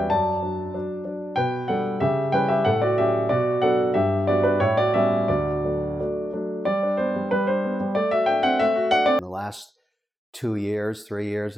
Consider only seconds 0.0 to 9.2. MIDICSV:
0, 0, Header, 1, 2, 480
1, 0, Start_track
1, 0, Key_signature, 2, "major"
1, 0, Tempo, 638978
1, 82, Time_signature, 2, 2, 24, 8
1, 2963, Tempo, 679502
1, 4883, Tempo, 643087
1, 6770, End_track
2, 0, Start_track
2, 0, Title_t, "Grand piano"
2, 0, Program_c, 0, 0
2, 0, Control_c, 0, 64, 127
2, 0, Note_on_c, 0, 40, 43
2, 0, Note_on_c, 0, 55, 35
2, 0, Note_on_c, 0, 61, 35
2, 0, Note_on_c, 0, 64, 33
2, 0, Note_on_c, 0, 66, 49
2, 0, Note_on_c, 0, 67, 45
2, 0, Note_on_c, 0, 71, 44
2, 0, Note_on_c, 0, 74, 62
2, 0, Note_on_c, 0, 76, 61
2, 0, Note_on_c, 0, 79, 66
2, 74, Note_on_c, 0, 81, 74
2, 76, Note_off_c, 0, 71, 0
2, 80, Note_off_c, 0, 79, 0
2, 82, Note_off_c, 0, 74, 0
2, 82, Note_on_c, 0, 42, 45
2, 82, Note_on_c, 0, 74, 51
2, 89, Control_c, 0, 64, 0
2, 93, Note_off_c, 0, 76, 0
2, 94, Note_off_c, 0, 55, 0
2, 95, Note_off_c, 0, 61, 0
2, 95, Note_off_c, 0, 66, 0
2, 96, Note_off_c, 0, 67, 0
2, 98, Note_off_c, 0, 40, 0
2, 98, Note_off_c, 0, 64, 0
2, 225, Control_c, 0, 64, 127
2, 313, Note_off_c, 0, 42, 0
2, 318, Note_on_c, 0, 54, 31
2, 319, Note_on_c, 0, 62, 38
2, 534, Note_off_c, 0, 54, 0
2, 534, Note_off_c, 0, 62, 0
2, 557, Note_on_c, 0, 54, 36
2, 560, Note_on_c, 0, 62, 42
2, 570, Control_c, 0, 64, 0
2, 773, Note_off_c, 0, 54, 0
2, 774, Note_off_c, 0, 62, 0
2, 787, Note_on_c, 0, 54, 36
2, 789, Note_on_c, 0, 62, 36
2, 1006, Note_off_c, 0, 74, 0
2, 1007, Note_off_c, 0, 54, 0
2, 1008, Note_off_c, 0, 62, 0
2, 1020, Note_on_c, 0, 79, 81
2, 1028, Note_on_c, 0, 47, 50
2, 1031, Note_on_c, 0, 71, 55
2, 1033, Note_off_c, 0, 81, 0
2, 1191, Control_c, 0, 64, 127
2, 1257, Note_off_c, 0, 71, 0
2, 1262, Note_on_c, 0, 78, 69
2, 1265, Note_off_c, 0, 47, 0
2, 1268, Note_off_c, 0, 79, 0
2, 1271, Note_on_c, 0, 55, 38
2, 1272, Note_on_c, 0, 69, 55
2, 1275, Note_on_c, 0, 62, 38
2, 1489, Note_off_c, 0, 55, 0
2, 1490, Note_off_c, 0, 62, 0
2, 1496, Note_off_c, 0, 69, 0
2, 1505, Note_on_c, 0, 76, 79
2, 1508, Note_off_c, 0, 78, 0
2, 1510, Note_on_c, 0, 49, 57
2, 1510, Note_on_c, 0, 67, 57
2, 1521, Control_c, 0, 64, 0
2, 1648, Control_c, 0, 64, 127
2, 1733, Note_off_c, 0, 67, 0
2, 1743, Note_off_c, 0, 49, 0
2, 1745, Note_on_c, 0, 79, 79
2, 1748, Note_off_c, 0, 76, 0
2, 1749, Note_on_c, 0, 55, 40
2, 1756, Note_on_c, 0, 61, 42
2, 1757, Note_on_c, 0, 71, 64
2, 1758, Note_on_c, 0, 64, 44
2, 1866, Note_off_c, 0, 71, 0
2, 1866, Note_on_c, 0, 76, 77
2, 1869, Note_off_c, 0, 79, 0
2, 1876, Note_on_c, 0, 67, 60
2, 1967, Note_off_c, 0, 55, 0
2, 1971, Note_off_c, 0, 61, 0
2, 1972, Note_off_c, 0, 64, 0
2, 1986, Note_off_c, 0, 67, 0
2, 1988, Note_on_c, 0, 78, 79
2, 1990, Note_off_c, 0, 76, 0
2, 1996, Note_on_c, 0, 45, 56
2, 1998, Note_on_c, 0, 69, 72
2, 1999, Control_c, 0, 64, 0
2, 2109, Note_off_c, 0, 69, 0
2, 2112, Note_off_c, 0, 78, 0
2, 2116, Note_on_c, 0, 74, 78
2, 2124, Note_on_c, 0, 66, 58
2, 2147, Control_c, 0, 64, 127
2, 2230, Note_off_c, 0, 45, 0
2, 2233, Note_off_c, 0, 66, 0
2, 2237, Note_off_c, 0, 74, 0
2, 2237, Note_on_c, 0, 76, 77
2, 2243, Note_on_c, 0, 54, 41
2, 2247, Note_on_c, 0, 61, 39
2, 2249, Note_on_c, 0, 67, 56
2, 2459, Note_off_c, 0, 54, 0
2, 2461, Note_off_c, 0, 61, 0
2, 2469, Note_off_c, 0, 67, 0
2, 2473, Note_on_c, 0, 74, 82
2, 2478, Note_on_c, 0, 47, 62
2, 2480, Note_off_c, 0, 76, 0
2, 2484, Note_on_c, 0, 66, 61
2, 2485, Control_c, 0, 64, 0
2, 2614, Control_c, 0, 64, 127
2, 2706, Note_off_c, 0, 66, 0
2, 2712, Note_off_c, 0, 47, 0
2, 2716, Note_on_c, 0, 78, 80
2, 2717, Note_off_c, 0, 74, 0
2, 2722, Note_on_c, 0, 54, 44
2, 2725, Note_on_c, 0, 69, 64
2, 2728, Note_on_c, 0, 59, 40
2, 2730, Note_on_c, 0, 62, 45
2, 2938, Note_off_c, 0, 54, 0
2, 2941, Note_off_c, 0, 59, 0
2, 2943, Note_off_c, 0, 62, 0
2, 2947, Note_off_c, 0, 69, 0
2, 2959, Note_off_c, 0, 78, 0
2, 2959, Note_on_c, 0, 76, 83
2, 2966, Control_c, 0, 64, 0
2, 2967, Note_on_c, 0, 43, 53
2, 2969, Note_on_c, 0, 67, 59
2, 3116, Control_c, 0, 64, 127
2, 3180, Note_off_c, 0, 67, 0
2, 3188, Note_off_c, 0, 43, 0
2, 3191, Note_off_c, 0, 76, 0
2, 3196, Note_on_c, 0, 74, 76
2, 3201, Note_on_c, 0, 55, 38
2, 3204, Note_on_c, 0, 59, 37
2, 3204, Note_on_c, 0, 66, 57
2, 3209, Note_on_c, 0, 62, 42
2, 3306, Note_off_c, 0, 62, 0
2, 3307, Note_off_c, 0, 66, 0
2, 3309, Note_on_c, 0, 71, 73
2, 3311, Note_off_c, 0, 74, 0
2, 3317, Note_on_c, 0, 62, 56
2, 3408, Note_off_c, 0, 55, 0
2, 3410, Note_off_c, 0, 59, 0
2, 3423, Note_off_c, 0, 62, 0
2, 3426, Note_on_c, 0, 73, 84
2, 3427, Note_off_c, 0, 71, 0
2, 3429, Note_on_c, 0, 45, 55
2, 3433, Control_c, 0, 64, 0
2, 3434, Note_on_c, 0, 64, 62
2, 3541, Note_off_c, 0, 64, 0
2, 3545, Note_off_c, 0, 73, 0
2, 3549, Note_on_c, 0, 74, 84
2, 3558, Note_on_c, 0, 66, 57
2, 3581, Control_c, 0, 64, 127
2, 3658, Note_off_c, 0, 45, 0
2, 3663, Note_off_c, 0, 66, 0
2, 3665, Note_on_c, 0, 76, 79
2, 3666, Note_off_c, 0, 74, 0
2, 3671, Note_on_c, 0, 55, 38
2, 3673, Note_on_c, 0, 67, 56
2, 3674, Note_on_c, 0, 59, 43
2, 3676, Note_on_c, 0, 61, 45
2, 3887, Note_off_c, 0, 55, 0
2, 3888, Note_off_c, 0, 59, 0
2, 3889, Note_off_c, 0, 61, 0
2, 3895, Note_off_c, 0, 67, 0
2, 3907, Note_off_c, 0, 76, 0
2, 3908, Note_on_c, 0, 74, 70
2, 3915, Note_on_c, 0, 38, 49
2, 3918, Control_c, 0, 64, 0
2, 3918, Note_on_c, 0, 66, 48
2, 4034, Control_c, 0, 64, 127
2, 4151, Note_off_c, 0, 38, 0
2, 4163, Note_on_c, 0, 54, 37
2, 4165, Note_on_c, 0, 57, 32
2, 4170, Note_on_c, 0, 62, 39
2, 4379, Note_off_c, 0, 54, 0
2, 4380, Note_off_c, 0, 57, 0
2, 4383, Note_off_c, 0, 62, 0
2, 4409, Control_c, 0, 64, 0
2, 4409, Note_on_c, 0, 54, 40
2, 4414, Note_on_c, 0, 57, 36
2, 4417, Note_on_c, 0, 62, 42
2, 4618, Note_off_c, 0, 66, 0
2, 4623, Note_off_c, 0, 54, 0
2, 4626, Note_off_c, 0, 57, 0
2, 4627, Note_off_c, 0, 62, 0
2, 4642, Note_off_c, 0, 74, 0
2, 4648, Note_on_c, 0, 54, 35
2, 4651, Note_on_c, 0, 57, 36
2, 4652, Note_on_c, 0, 62, 40
2, 4860, Note_off_c, 0, 54, 0
2, 4862, Note_off_c, 0, 57, 0
2, 4862, Note_off_c, 0, 62, 0
2, 4877, Note_on_c, 0, 74, 76
2, 4885, Note_on_c, 0, 55, 49
2, 5008, Note_on_c, 0, 62, 42
2, 5034, Control_c, 0, 64, 127
2, 5115, Note_on_c, 0, 72, 70
2, 5122, Note_on_c, 0, 59, 42
2, 5125, Note_off_c, 0, 74, 0
2, 5202, Note_off_c, 0, 62, 0
2, 5243, Note_off_c, 0, 55, 0
2, 5255, Note_on_c, 0, 55, 44
2, 5320, Note_off_c, 0, 59, 0
2, 5362, Note_off_c, 0, 55, 0
2, 5365, Note_off_c, 0, 72, 0
2, 5367, Note_on_c, 0, 71, 78
2, 5373, Note_on_c, 0, 55, 51
2, 5378, Control_c, 0, 64, 0
2, 5486, Note_on_c, 0, 72, 75
2, 5490, Note_off_c, 0, 71, 0
2, 5495, Note_on_c, 0, 62, 48
2, 5615, Note_on_c, 0, 59, 46
2, 5687, Note_off_c, 0, 62, 0
2, 5723, Note_off_c, 0, 55, 0
2, 5734, Note_on_c, 0, 55, 45
2, 5807, Note_off_c, 0, 59, 0
2, 5843, Note_on_c, 0, 74, 81
2, 5850, Note_on_c, 0, 57, 58
2, 5851, Note_off_c, 0, 72, 0
2, 5854, Note_off_c, 0, 55, 0
2, 5966, Note_on_c, 0, 76, 91
2, 5968, Note_off_c, 0, 74, 0
2, 5970, Note_on_c, 0, 66, 48
2, 6017, Control_c, 0, 64, 127
2, 6077, Note_on_c, 0, 79, 86
2, 6085, Note_on_c, 0, 62, 43
2, 6090, Note_off_c, 0, 76, 0
2, 6163, Note_off_c, 0, 66, 0
2, 6203, Note_on_c, 0, 78, 96
2, 6205, Note_off_c, 0, 79, 0
2, 6205, Note_on_c, 0, 60, 51
2, 6280, Note_off_c, 0, 62, 0
2, 6317, Note_off_c, 0, 57, 0
2, 6325, Note_on_c, 0, 76, 99
2, 6326, Note_off_c, 0, 78, 0
2, 6328, Note_on_c, 0, 57, 59
2, 6340, Control_c, 0, 64, 0
2, 6398, Note_off_c, 0, 60, 0
2, 6447, Note_on_c, 0, 66, 60
2, 6561, Note_on_c, 0, 78, 105
2, 6563, Note_off_c, 0, 76, 0
2, 6564, Note_on_c, 0, 62, 55
2, 6636, Note_off_c, 0, 66, 0
2, 6672, Note_on_c, 0, 74, 94
2, 6678, Note_on_c, 0, 60, 54
2, 6681, Note_off_c, 0, 78, 0
2, 6753, Note_off_c, 0, 62, 0
2, 6770, Note_off_c, 0, 57, 0
2, 6770, Note_off_c, 0, 60, 0
2, 6770, Note_off_c, 0, 74, 0
2, 6770, End_track
0, 0, End_of_file